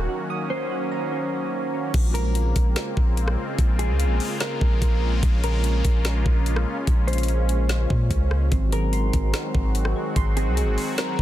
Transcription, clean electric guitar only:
0, 0, Header, 1, 2, 480
1, 0, Start_track
1, 0, Key_signature, -5, "minor"
1, 0, Tempo, 410959
1, 348, Time_signature, 4, 2, 24, 8
1, 13097, End_track
2, 0, Start_track
2, 0, Title_t, "Clean electric guitar"
2, 0, Program_c, 0, 27
2, 0, Note_on_c, 0, 70, 73
2, 305, Note_off_c, 0, 70, 0
2, 585, Note_on_c, 0, 72, 74
2, 2220, Note_off_c, 0, 72, 0
2, 2501, Note_on_c, 0, 70, 81
2, 4138, Note_off_c, 0, 70, 0
2, 4425, Note_on_c, 0, 68, 76
2, 5103, Note_off_c, 0, 68, 0
2, 5149, Note_on_c, 0, 70, 89
2, 6062, Note_off_c, 0, 70, 0
2, 6351, Note_on_c, 0, 70, 72
2, 7983, Note_off_c, 0, 70, 0
2, 8263, Note_on_c, 0, 72, 83
2, 9898, Note_off_c, 0, 72, 0
2, 10192, Note_on_c, 0, 70, 77
2, 11823, Note_off_c, 0, 70, 0
2, 12109, Note_on_c, 0, 68, 79
2, 12785, Note_off_c, 0, 68, 0
2, 12831, Note_on_c, 0, 70, 89
2, 13097, Note_off_c, 0, 70, 0
2, 13097, End_track
0, 0, End_of_file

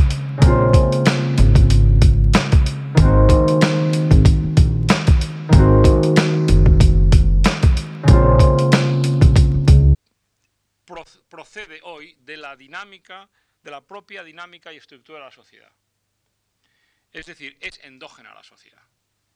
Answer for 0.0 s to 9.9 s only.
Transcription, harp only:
0, 0, Header, 1, 2, 480
1, 0, Start_track
1, 0, Key_signature, -5, "minor"
1, 0, Tempo, 638298
1, 315, Time_signature, 4, 2, 24, 8
1, 7482, End_track
2, 0, Start_track
2, 0, Title_t, "Harp"
2, 0, Program_c, 0, 46
2, 0, Note_on_c, 0, 49, 72
2, 0, Note_on_c, 0, 56, 62
2, 0, Note_on_c, 0, 58, 63
2, 0, Note_on_c, 0, 60, 69
2, 0, Note_on_c, 0, 65, 82
2, 273, Note_off_c, 0, 49, 0
2, 282, Note_on_c, 0, 49, 71
2, 291, Note_off_c, 0, 56, 0
2, 300, Note_on_c, 0, 56, 64
2, 316, Note_off_c, 0, 58, 0
2, 319, Note_on_c, 0, 58, 69
2, 327, Note_off_c, 0, 60, 0
2, 333, Note_off_c, 0, 65, 0
2, 337, Note_on_c, 0, 60, 66
2, 355, Note_on_c, 0, 65, 81
2, 2216, Note_on_c, 0, 51, 74
2, 2225, Note_off_c, 0, 56, 0
2, 2234, Note_on_c, 0, 56, 65
2, 2250, Note_off_c, 0, 58, 0
2, 2252, Note_off_c, 0, 65, 0
2, 2253, Note_on_c, 0, 58, 70
2, 2268, Note_off_c, 0, 60, 0
2, 2271, Note_on_c, 0, 60, 73
2, 2273, Note_off_c, 0, 49, 0
2, 2289, Note_on_c, 0, 66, 80
2, 4119, Note_off_c, 0, 51, 0
2, 4128, Note_on_c, 0, 51, 74
2, 4137, Note_off_c, 0, 56, 0
2, 4146, Note_on_c, 0, 56, 69
2, 4152, Note_off_c, 0, 66, 0
2, 4162, Note_off_c, 0, 58, 0
2, 4165, Note_on_c, 0, 58, 71
2, 4179, Note_off_c, 0, 60, 0
2, 4182, Note_on_c, 0, 60, 68
2, 4201, Note_on_c, 0, 66, 88
2, 6040, Note_on_c, 0, 49, 70
2, 6049, Note_off_c, 0, 56, 0
2, 6058, Note_on_c, 0, 56, 63
2, 6068, Note_off_c, 0, 66, 0
2, 6074, Note_off_c, 0, 58, 0
2, 6077, Note_on_c, 0, 58, 67
2, 6085, Note_off_c, 0, 60, 0
2, 6094, Note_on_c, 0, 60, 72
2, 6113, Note_off_c, 0, 51, 0
2, 6113, Note_on_c, 0, 65, 83
2, 7482, Note_off_c, 0, 49, 0
2, 7482, Note_off_c, 0, 56, 0
2, 7482, Note_off_c, 0, 58, 0
2, 7482, Note_off_c, 0, 60, 0
2, 7482, Note_off_c, 0, 65, 0
2, 7482, End_track
0, 0, End_of_file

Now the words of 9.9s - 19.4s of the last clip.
procede hoy de la dinámica, de la propia dinámica y estructura de la sociedad. Es decir, es endógena a la sociedad.